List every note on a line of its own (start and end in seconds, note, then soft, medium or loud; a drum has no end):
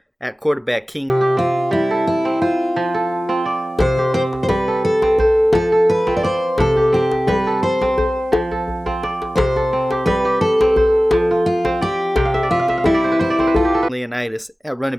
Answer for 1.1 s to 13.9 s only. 1.10 2.45 C3 medium
1.10 1.37 C4 medium
1.10 2.03 F4 medium
1.10 1.38 G4 medium
1.10 1.48 A4 medium
1.10 1.78 D5 medium
1.21 2.62 G4 medium
1.37 2.25 C4 medium
1.37 1.70 F4 medium
1.71 2.45 G3 medium
1.71 2.06 E4 medium
1.91 2.94 A4 medium
2.07 2.41 E4 medium
2.25 3.29 C4 medium
2.42 3.41 F4 medium
2.42 3.61 C5 medium
2.77 3.84 F3 medium
2.95 4.26 A4 medium
3.29 4.13 C4 medium
3.29 4.81 F4 medium
3.46 4.56 D5 medium
3.79 5.23 C3 medium
3.79 4.13 C5 medium
3.79 djembe slap medium
3.79 djembe bass medium
3.98 5.40 G4 medium
3.98 djembe tone medium
4.14 5.02 C4 medium
4.14 4.22 C5 loud
4.33 djembe slap soft
4.43 4.48 C5 medium
4.49 5.23 G3 medium
4.49 4.84 B4 medium
4.49 djembe slap soft
4.49 djembe tone medium
4.68 5.72 A4 medium
4.85 5.54 A4 medium
5.02 6.06 C4 medium
5.02 djembe slap medium
5.02 djembe tone medium
5.18 6.38 C5 medium
5.18 djembe bass medium
5.53 6.63 F3 medium
5.53 5.87 A4 medium
5.53 djembe slap medium
5.53 djembe tone medium
5.72 7.04 A4 medium
5.72 djembe slap soft
5.90 6.16 B4 medium
6.07 6.92 C4 medium
6.07 7.58 F4 medium
6.07 djembe slap soft
6.07 djembe tone soft
6.17 6.23 D5 medium
6.23 6.60 C5 medium
6.23 7.34 D5 medium
6.23 djembe slap soft
6.58 8.02 C3 medium
6.58 6.92 A4 medium
6.58 djembe slap medium
6.58 djembe bass medium
6.76 8.18 G4 medium
6.76 djembe tone soft
6.93 7.82 C4 medium
6.93 7.29 G4 medium
7.11 djembe slap soft
7.27 8.02 G3 medium
7.27 7.60 B4 medium
7.27 djembe tone medium
7.46 8.51 A4 medium
7.46 djembe slap soft
7.63 8.63 C5 medium
7.81 8.86 C4 medium
7.81 djembe slap soft
7.81 djembe tone medium
7.98 9.16 C5 medium
7.98 djembe bass medium
8.17 djembe slap soft
8.32 9.42 F3 medium
8.32 djembe slap medium
8.32 djembe tone medium
8.51 9.56 A4 medium
8.51 djembe bass soft
8.68 djembe bass soft
8.86 9.72 C4 medium
8.86 10.37 F4 medium
8.86 djembe bass soft
9.03 10.14 D5 medium
9.03 djembe slap medium
9.22 djembe slap medium
9.36 10.81 C3 medium
9.36 10.05 C5 medium
9.36 djembe slap medium
9.36 djembe bass medium
9.56 10.88 A4 medium
9.56 djembe tone medium
9.73 10.61 C4 medium
9.91 10.24 G4 medium
9.91 djembe slap medium
10.06 10.81 G3 medium
10.06 10.41 B4 medium
10.06 djembe slap soft
10.06 djembe tone medium
10.25 11.66 G4 medium
10.41 11.46 A4 medium
10.61 11.64 C4 medium
10.61 djembe slap medium
10.61 djembe tone medium
10.76 11.64 C5 medium
10.76 djembe bass medium
11.11 12.21 F3 medium
11.11 djembe slap medium
11.11 djembe tone medium
11.30 12.40 F4 medium
11.30 djembe slap soft
11.46 11.82 F4 medium
11.65 13.18 C4 medium
11.65 12.84 C5 medium
11.65 djembe slap soft
11.65 djembe tone soft
11.81 12.50 G4 medium
11.81 12.43 D5 medium
11.81 djembe slap soft
12.16 13.60 C3 medium
12.16 13.09 G5 medium
12.16 djembe slap medium
12.16 djembe bass medium
12.25 12.57 F5 medium
12.34 12.51 E5 medium
12.34 djembe tone medium
12.43 12.94 D5 medium
12.51 12.85 F4 medium
12.51 12.69 E5 medium
12.59 12.77 F5 medium
12.68 12.85 E5 medium
12.68 djembe slap soft
12.78 13.77 F5 medium
12.84 13.60 G3 medium
12.84 13.19 E4 medium
12.84 13.89 E5 medium
12.84 djembe slap soft
12.84 djembe tone medium
12.94 13.30 D5 medium
13.04 13.19 C5 medium
13.12 13.45 B4 medium
13.19 13.56 E4 medium
13.19 13.39 C5 medium
13.30 13.89 D5 medium
13.39 13.89 C4 medium
13.39 13.89 C5 medium
13.39 djembe tone medium
13.47 13.82 B4 medium
13.55 13.89 F4 medium
13.55 13.74 A4 medium
13.55 djembe bass medium
13.65 13.89 G4 medium
13.74 13.89 A4 medium
13.83 13.89 B4 medium